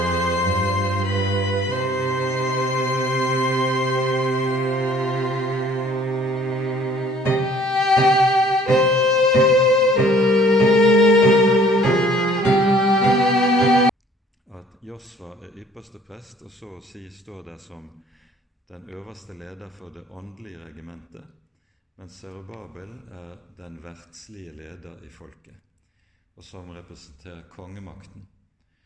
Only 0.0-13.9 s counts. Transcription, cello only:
0.00 0.47 F2 medium
0.45 1.72 G2 medium
1.73 6.99 C3 medium
7.26 7.34 C3 medium
7.97 8.05 C3 medium
8.68 8.76 C3 medium
9.35 9.43 C3 medium
9.98 10.06 C3 medium
10.60 10.68 C3 medium
11.24 11.32 C3 medium
11.85 11.93 C3 medium
12.46 12.54 C3 medium
13.05 13.13 C3 medium
13.61 13.69 C3 medium

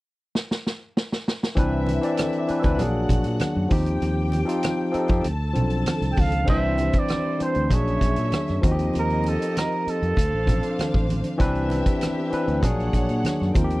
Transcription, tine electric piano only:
1.55 1.87 E3 loud
1.55 1.88 C4 medium
1.55 1.88 D4 medium
1.55 1.89 B4 loud
2.01 2.33 E3 medium
2.01 2.34 C4 medium
2.01 2.34 D4 medium
2.01 2.35 D5 medium
2.47 2.58 E3 medium
2.47 2.59 C4 medium
2.47 2.59 D4 medium
2.47 2.60 B4 medium
2.62 2.78 E3 medium
2.62 2.79 C4 medium
2.62 2.79 D4 medium
2.62 2.80 B4 medium
2.77 3.52 F#3 medium
2.77 3.53 A#3 medium
2.77 3.53 D4 medium
2.77 3.54 G#4 medium
3.69 4.32 F3 medium
3.69 4.32 C4 medium
3.69 4.33 D#4 medium
3.69 4.33 G4 loud
4.45 4.78 F3 medium
4.45 4.78 C4 medium
4.45 4.79 D#4 medium
4.45 4.80 F4 medium
4.91 5.03 F3 medium
4.91 5.04 C4 medium
4.91 5.05 D#4 medium
4.91 5.05 A4 medium
5.07 5.24 F3 medium
5.07 5.24 C4 medium
5.07 5.25 D#4 medium
5.07 5.25 G4 medium
5.53 6.17 F3 medium
5.53 6.17 C4 medium
5.53 6.18 D4 medium
5.53 6.19 A4 medium
6.44 6.53 D3 medium
6.44 7.09 C4 medium
6.44 7.10 D4 medium
6.44 7.11 C5 medium
6.51 7.12 E3 medium
7.38 7.70 E3 medium
7.38 7.71 C4 medium
7.38 7.71 D4 medium
7.43 7.72 C5 medium
7.69 8.44 F#3 medium
7.69 8.44 A#3 medium
7.69 8.45 D4 medium
7.69 8.46 G#4 medium
8.62 9.61 F3 medium
8.62 9.61 C4 medium
8.62 9.62 D#4 medium
8.62 8.71 F#4 medium
8.72 9.66 G4 loud
10.46 11.10 F3 medium
10.46 11.10 C4 medium
10.46 11.11 D4 medium
10.46 11.11 A4 medium
11.38 12.02 E3 loud
11.38 12.02 C4 loud
11.38 12.03 D4 loud
11.38 12.03 B4 loud
12.30 12.62 E3 medium
12.30 12.63 C4 medium
12.30 12.63 D4 medium
12.30 12.64 B4 medium
12.61 13.36 F#3 medium
12.61 13.37 A#3 medium
12.61 13.37 D4 medium
12.61 13.38 G#4 loud
13.54 13.80 F3 medium
13.54 13.80 C4 medium
13.54 13.80 D#4 medium
13.54 13.63 F4 medium
13.64 13.80 G4 loud

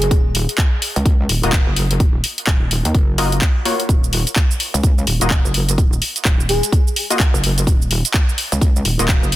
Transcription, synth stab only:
1.43 1.55 A#3 medium
1.43 1.55 F4 medium
1.43 1.55 F#4 medium
1.43 1.55 D#5 medium
3.18 3.28 A#3 medium
3.18 3.28 F4 medium
3.18 3.28 F#4 medium
3.18 3.28 D#5 loud
3.65 5.05 A#3 medium
3.65 5.05 F4 medium
3.65 5.05 F#4 medium
3.65 5.05 C#5 medium
5.21 5.33 A#3 medium
5.21 5.33 F4 medium
5.21 5.33 F#4 medium
5.21 5.33 D#5 medium
7.10 7.22 A#3 medium
7.10 7.22 F4 medium
7.10 7.21 F#4 medium
7.10 7.22 D#5 medium
8.99 9.10 A#3 medium
8.99 9.10 F4 medium
8.99 9.11 F#4 medium
8.99 9.10 D#5 medium

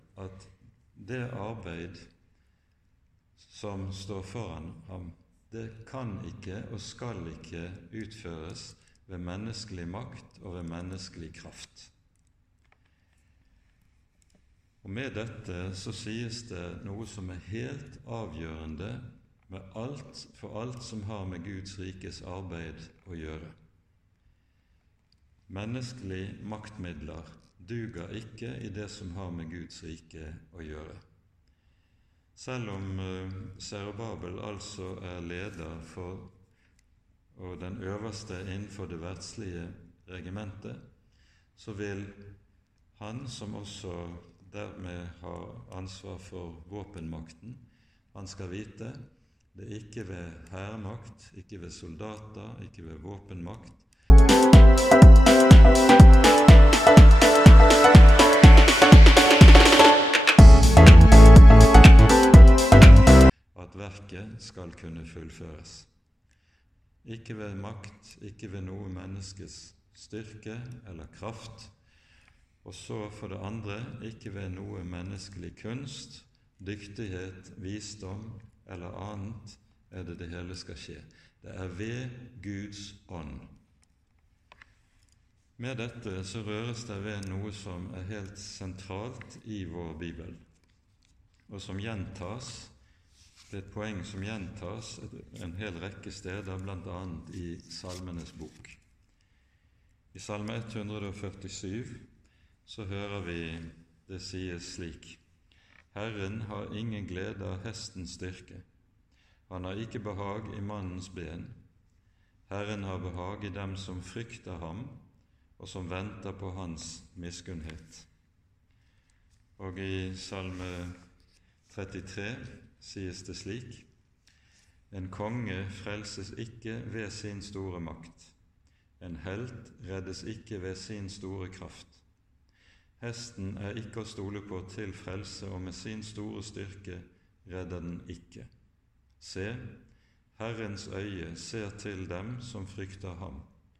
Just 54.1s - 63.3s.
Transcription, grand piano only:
54.10 54.26 C#4 medium
54.10 54.26 G#4 medium
54.10 54.26 A4 medium
54.10 54.26 F#5 medium
54.29 54.46 C4 medium
54.29 54.46 G4 medium
54.29 54.46 B4 medium
54.29 54.46 A5 medium
54.53 54.70 C4 medium
54.53 54.70 G4 medium
54.53 54.70 B4 medium
54.53 54.70 E5 medium
54.91 55.06 C4 medium
54.91 55.06 G4 medium
54.91 55.06 B4 medium
54.91 55.06 E5 loud
55.26 55.61 C4 medium
55.26 55.61 G4 medium
55.26 55.61 B4 medium
55.26 55.61 E5 medium
55.65 55.86 C4 medium
55.65 55.86 G4 medium
55.65 55.86 B4 medium
55.65 55.86 E5 medium
55.89 56.21 C4 medium
55.89 56.21 G4 medium
55.89 56.21 B4 medium
55.89 56.21 G5 medium
56.24 56.41 D4 medium
56.24 56.41 A4 medium
56.24 56.41 B4 medium
56.24 56.41 G#5 medium
56.48 56.65 D4 medium
56.48 56.65 A4 medium
56.48 56.65 B4 medium
56.48 56.65 E5 loud
56.87 57.01 D4 loud
56.87 57.01 A4 medium
56.87 57.01 B4 medium
56.87 57.01 E5 loud
57.22 57.56 D4 medium
57.22 57.56 A4 medium
57.22 57.56 B4 medium
57.22 57.56 E5 medium
57.60 57.81 D4 medium
57.60 57.81 A4 medium
57.60 57.81 B4 medium
57.60 57.81 E5 medium
57.84 58.17 D4 medium
57.84 58.17 A4 medium
57.84 58.17 B4 medium
57.84 58.17 F#5 medium
58.19 58.36 D4 medium
58.19 58.36 A4 medium
58.19 58.36 C#5 medium
58.19 58.36 B5 medium
58.43 58.60 D4 medium
58.43 58.60 A4 medium
58.43 58.60 C#5 medium
58.43 58.60 F#5 loud
58.82 58.96 D4 loud
58.82 58.96 A4 medium
58.82 58.96 C#5 medium
58.82 58.96 F#5 loud
59.17 59.52 D4 medium
59.17 59.52 A4 medium
59.17 59.52 C#5 medium
59.17 59.52 F#5 medium
59.55 59.76 D4 medium
59.55 59.76 A4 medium
59.55 59.76 C#5 medium
59.55 59.76 F#5 medium
59.79 59.90 D4 medium
59.79 59.90 A4 medium
59.79 59.90 C#5 medium
59.79 59.90 A5 loud
60.39 60.55 C#4 medium
60.39 60.55 G#4 medium
60.39 60.55 A4 medium
60.39 60.55 E5 medium
60.77 60.91 C#4 medium
60.77 60.91 G#4 medium
60.77 60.91 A4 medium
60.77 60.91 E5 loud
61.12 61.47 C#4 medium
61.12 61.47 G#4 medium
61.12 61.47 A4 medium
61.12 61.47 E5 medium
61.50 61.71 C#4 medium
61.50 61.71 G#4 medium
61.50 61.71 A4 medium
61.50 61.71 E5 medium
61.74 62.07 C#4 medium
61.74 62.07 G#4 medium
61.74 62.07 A4 medium
61.74 62.07 F#5 loud
62.09 62.26 C4 medium
62.09 62.26 G4 medium
62.09 62.26 B4 medium
62.09 62.26 A5 loud
62.34 62.50 C4 medium
62.34 62.50 G4 medium
62.34 62.50 B4 medium
62.34 62.50 E5 loud
62.72 62.86 C4 medium
62.72 62.86 G4 medium
62.72 62.86 B4 medium
62.72 62.86 E5 loud
63.07 63.30 C4 medium
63.07 63.30 G4 medium
63.07 63.30 B4 medium
63.07 63.30 E5 medium

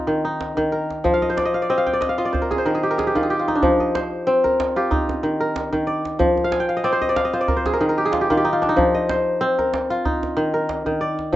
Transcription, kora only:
0.00 0.91 C4 medium
0.00 0.24 D#4 medium
0.00 1.12 F4 medium
0.00 0.65 G#4 medium
0.07 0.56 D#3 medium
0.25 1.43 D#4 medium
0.57 1.10 D#3 medium
0.72 1.99 A#4 medium
1.04 2.39 F3 medium
1.14 1.54 F5 medium
1.22 1.43 D#5 medium
1.30 2.32 C5 medium
1.37 1.61 D5 medium
1.45 1.68 D#5 medium
1.54 1.77 F5 medium
1.62 1.93 D5 medium
1.70 3.50 C4 medium
1.70 1.99 D#5 medium
1.78 2.09 F5 medium
1.86 2.57 G5 medium
1.93 2.24 D5 medium
2.01 2.18 D#5 medium
2.09 3.09 F5 medium
2.18 3.15 F4 medium
2.18 3.25 D#5 medium
2.25 2.72 D5 medium
2.33 2.58 C5 medium
2.42 2.65 A#4 medium
2.51 2.74 G#4 medium
2.58 3.77 C5 medium
2.66 3.14 D#3 medium
2.66 2.90 A#4 medium
2.75 2.98 G#4 medium
2.83 3.04 G4 medium
2.91 4.18 A#4 medium
2.98 3.22 G#4 medium
3.07 3.29 G4 medium
3.15 3.68 D#3 medium
3.15 3.39 F4 medium
3.23 4.59 G#4 medium
3.30 4.71 G4 medium
3.39 4.76 F4 medium
3.48 4.90 D#4 medium
3.55 3.86 D4 medium
3.62 4.96 F3 medium
3.80 4.87 D#5 medium
3.95 5.14 C5 medium
4.27 6.07 C4 medium
4.44 5.40 A#4 medium
4.76 6.28 F4 medium
4.76 6.18 G4 medium
4.91 5.93 D#4 medium
5.23 5.71 D#3 medium
5.40 6.68 A#4 medium
5.73 6.25 D#3 medium
5.87 6.83 D5 medium
6.19 7.53 F3 medium
6.44 6.68 F5 medium
6.52 7.42 G#5 medium
6.60 7.53 G5 medium
6.69 7.16 F5 medium
6.77 7.01 D#5 medium
6.84 8.64 C4 medium
6.84 7.08 D5 medium
6.92 7.33 C5 medium
7.02 7.24 D#5 medium
7.09 7.31 D5 medium
7.16 8.16 F5 medium
7.25 7.47 D#5 medium
7.33 8.12 F4 medium
7.33 7.56 C5 medium
7.41 7.87 D5 medium
7.48 7.73 A#4 medium
7.57 8.75 C5 medium
7.66 7.80 G#4 medium
7.73 7.89 A#4 medium
7.81 8.29 D#3 medium
7.81 8.04 G#4 medium
7.89 9.16 A#4 medium
7.98 8.21 G4 medium
8.05 8.27 G#4 medium
8.12 8.30 F4 medium
8.21 8.37 G4 medium
8.30 8.81 D#3 medium
8.30 8.52 F4 medium
8.37 9.78 G4 medium
8.45 8.68 D#4 medium
8.53 9.90 F4 medium
8.62 9.00 D4 medium
8.69 10.05 D#4 medium
8.76 10.09 F3 medium
8.94 10.01 D#5 medium
9.09 10.28 C5 medium
9.41 11.21 C4 medium
9.59 10.53 A#4 medium
9.90 11.35 F4 medium
10.05 11.07 D#4 medium
10.37 10.85 D#3 medium
10.54 11.35 A#4 medium
10.86 11.35 D#3 medium
11.01 11.35 D5 medium

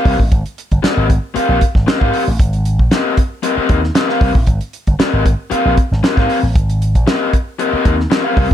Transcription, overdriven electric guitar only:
0.00 0.15 C4 medium
0.00 0.14 G4 medium
0.00 0.14 A#4 medium
0.00 0.14 F5 medium
0.83 1.05 C4 medium
0.83 1.05 G4 medium
0.83 1.05 A#4 medium
0.83 1.05 D#5 loud
1.34 1.56 C4 medium
1.34 1.57 G4 medium
1.34 1.57 A#4 medium
1.34 1.57 F5 medium
1.87 2.00 C4 medium
1.87 2.00 G4 medium
1.87 1.99 A#4 medium
1.87 2.00 D#5 medium
2.00 2.22 C4 medium
2.00 2.22 G4 medium
2.00 2.22 A#4 medium
2.00 2.22 F5 medium
2.91 3.13 C4 medium
2.91 3.13 G4 medium
2.91 3.13 A#4 medium
2.91 3.13 D#5 medium
3.43 3.57 C4 medium
3.43 3.56 G4 medium
3.43 3.56 A#4 medium
3.43 3.55 D#5 medium
3.56 3.78 C4 medium
3.56 3.78 G4 medium
3.56 3.78 A#4 medium
3.56 3.78 D#5 medium
3.95 4.09 C4 medium
3.95 4.09 G4 medium
3.95 4.08 A#4 medium
3.95 4.09 D#5 medium
4.09 4.30 C4 medium
4.09 4.30 G4 medium
4.09 4.30 A#4 medium
4.09 4.30 F5 medium
4.99 5.21 C4 medium
4.99 5.21 G4 loud
4.99 5.21 A#4 loud
4.99 5.21 D#5 loud
5.50 5.72 C4 medium
5.50 5.72 G4 medium
5.50 5.73 A#4 medium
5.50 5.73 F5 medium
6.03 6.16 C4 medium
6.03 6.16 G4 medium
6.03 6.15 A#4 medium
6.03 6.16 D#5 medium
6.16 6.38 C4 medium
6.16 6.38 G4 medium
6.16 6.38 A#4 medium
6.16 6.37 F5 medium
7.07 7.28 C4 medium
7.07 7.28 G4 medium
7.07 7.29 A#4 medium
7.07 7.29 D#5 loud
7.59 7.73 C4 medium
7.59 7.72 G4 medium
7.59 7.72 A#4 medium
7.59 7.71 D#5 medium
7.72 7.94 C4 medium
7.72 7.94 G4 medium
7.72 7.94 A#4 medium
7.72 7.93 D#5 medium
8.10 8.25 C4 medium
8.10 8.24 G4 medium
8.10 8.24 A#4 medium
8.10 8.24 D#5 medium
8.24 8.46 C4 medium
8.24 8.46 G4 medium
8.24 8.46 A#4 medium
8.24 8.45 F5 medium

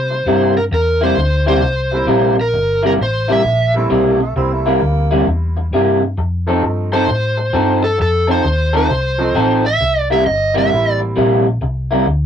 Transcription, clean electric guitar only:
0.11 muted clean electric guitar stroke soft
0.27 0.56 C3 medium
0.27 0.56 G3 medium
0.27 0.55 A#3 medium
0.27 0.55 E4 medium
0.56 muted clean electric guitar stroke soft
0.72 muted clean electric guitar stroke soft
1.01 1.16 C3 medium
1.01 1.17 G3 medium
1.01 1.17 A#3 medium
1.01 1.17 E4 medium
1.17 muted clean electric guitar stroke soft
1.46 1.61 C3 medium
1.46 1.61 G3 medium
1.46 1.62 A#3 medium
1.46 1.62 E4 loud
1.62 muted clean electric guitar stroke soft
1.91 muted clean electric guitar stroke soft
2.07 2.37 C3 medium
2.07 2.37 G3 medium
2.07 2.36 A#3 medium
2.07 2.36 E4 medium
2.37 muted clean electric guitar stroke soft
2.54 muted clean electric guitar stroke soft
2.83 2.98 C3 medium
2.83 2.98 G3 medium
2.83 2.98 A#3 medium
2.83 2.99 E4 medium
2.99 muted clean electric guitar stroke soft
3.28 3.42 C3 medium
3.28 3.42 G3 medium
3.28 3.42 A#3 medium
3.28 3.43 E4 medium
3.43 muted clean electric guitar stroke soft
3.74 muted clean electric guitar stroke medium
3.90 4.20 C3 medium
3.90 4.19 G3 medium
3.90 4.19 A#3 medium
3.90 4.19 E4 medium
4.20 muted clean electric guitar stroke soft
4.36 muted clean electric guitar stroke soft
4.66 4.81 C3 medium
4.66 4.81 G3 medium
4.66 4.81 A#3 medium
4.66 4.82 E4 medium
4.82 muted clean electric guitar stroke soft
5.11 5.26 C3 medium
5.11 5.26 G3 medium
5.11 5.27 A#3 medium
5.11 5.27 E4 medium
5.27 muted clean electric guitar stroke soft
5.57 muted clean electric guitar stroke soft
5.73 6.02 C3 medium
5.73 6.02 G3 medium
5.73 6.01 A#3 medium
5.73 6.01 E4 medium
6.02 muted clean electric guitar stroke soft
6.18 muted clean electric guitar stroke soft
6.47 6.62 F3 medium
6.47 6.62 C4 medium
6.47 6.63 D#4 medium
6.47 6.63 A4 medium
6.63 muted clean electric guitar stroke soft
6.92 7.07 F3 medium
6.92 7.07 C4 medium
6.92 7.08 D#4 medium
6.92 7.08 A4 loud
7.08 muted clean electric guitar stroke soft
7.37 muted clean electric guitar stroke soft
7.53 7.83 F3 medium
7.53 7.82 C4 medium
7.53 7.82 D#4 medium
7.53 7.81 A4 medium
7.82 muted clean electric guitar stroke soft
7.98 muted clean electric guitar stroke soft
8.27 8.43 F3 medium
8.27 8.43 C4 medium
8.27 8.43 D#4 medium
8.27 8.43 A4 medium
8.44 muted clean electric guitar stroke soft
8.73 8.88 F3 medium
8.73 8.89 C4 medium
8.73 8.89 D#4 medium
8.73 8.90 A4 medium
8.90 muted clean electric guitar stroke soft
9.19 muted clean electric guitar stroke medium
9.35 9.65 F3 medium
9.35 9.64 C4 medium
9.35 9.64 D#4 medium
9.35 9.64 A4 medium
9.65 muted clean electric guitar stroke soft
9.81 muted clean electric guitar stroke soft
10.10 10.25 C3 medium
10.10 10.25 G3 medium
10.10 10.25 A#3 medium
10.10 10.25 E4 medium
10.26 muted clean electric guitar stroke soft
10.54 10.70 C3 medium
10.54 10.71 G3 medium
10.54 10.71 A#3 medium
10.54 10.71 E4 medium
10.72 muted clean electric guitar stroke soft
11.00 muted clean electric guitar stroke medium
11.16 11.46 C3 medium
11.16 11.46 G3 medium
11.16 11.45 A#3 medium
11.16 11.45 E4 medium
11.46 muted clean electric guitar stroke soft
11.61 muted clean electric guitar stroke soft
11.91 12.06 C3 medium
11.91 12.06 G3 medium
11.91 12.06 A#3 medium
11.91 12.06 E4 medium
12.07 muted clean electric guitar stroke soft

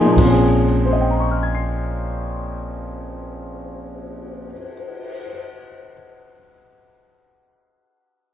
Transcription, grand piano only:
0.00 0.10 F3 medium
0.00 0.17 A#3 medium
0.00 0.17 D#4 medium
0.00 0.18 G#4 medium
0.05 4.46 A#2 medium
0.12 4.52 F3 medium
0.18 4.59 C4 medium
0.25 4.66 C#4 medium
0.30 4.71 G#4 medium
0.85 5.22 C5 medium
0.93 5.29 D#5 soft
1.01 5.38 G5 soft
1.11 5.47 A#5 soft
1.20 5.57 C#6 soft
1.31 5.68 F6 soft
1.43 5.80 G#6 soft
1.55 5.91 C7 soft

